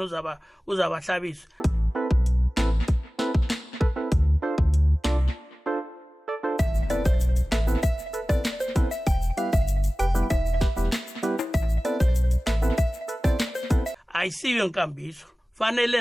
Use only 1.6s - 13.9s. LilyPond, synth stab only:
\new Staff \with { instrumentName = "Synth stab" } { \time 4/4 \key a \minor \tempo 4 = 97 r8 <c' e' a' b'>16 r8. <c' e' a' b'>16 r8. <c' e' a' b'>16 r8. <a' b'>16 <c' e' a' b'>16 | r8 <d' f' a' c''>16 r8. <d' f' a' d''>16 r8. <d' f' a' c''>16 r8. <a' d''>16 <d' f' a' c''>16 | r8 <b c' e' a' b'>16 r8. <a' b'>16 <b c' e' a' b'>16 r8 <a' b'>16 <b c' e' a' b'>16 r8 <b c' e' a' b'>16 r16 | r8 <g b e' g' b'>16 r8. <g' b'>16 <g b e' g' b'>16 r8 <g' b'>16 <g b e' g' b'>16 r8 <g b e' g' b'>16 r16 |
r8 <b c' e' a' b'>16 r8. <a' b'>16 <b c' e' a' b'>16 r8 <a' b'>16 <b c' e' a' c''>16 r8 <b c' e' a' b'>16 r16 | }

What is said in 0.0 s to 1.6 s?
uzaba uzabahlabisa.